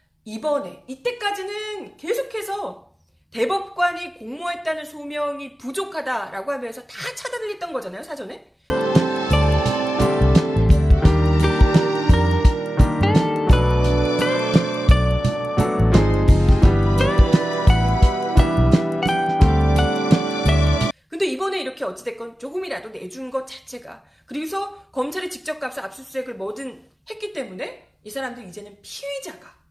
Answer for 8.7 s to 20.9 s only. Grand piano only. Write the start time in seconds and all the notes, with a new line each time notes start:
Already playing: D3 G3 A3 C4 G4
9.98 D3 G3 A3 C4 G4
11.02 D#3 G3 A#3 D4 G4
12.77 D#3 G3 A#3 D4 G4
13.47 B2 F#3 A3 D4 A4
15.57 F#3 A3 B3 D4 A4
15.92 F3 G#3 C4 D#4 G#4
16.62 E3 G3 B3 D4 G4
18.35 E3 G3 B3 D4 G4
19.39 D3 G3 A3 C4 G4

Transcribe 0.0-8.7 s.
이번에, 이때까지는 계속해서 대법관이 공모했다는 소명이 부족하다라고 하면서 다 차단을 했던 거잖아요, 사전에.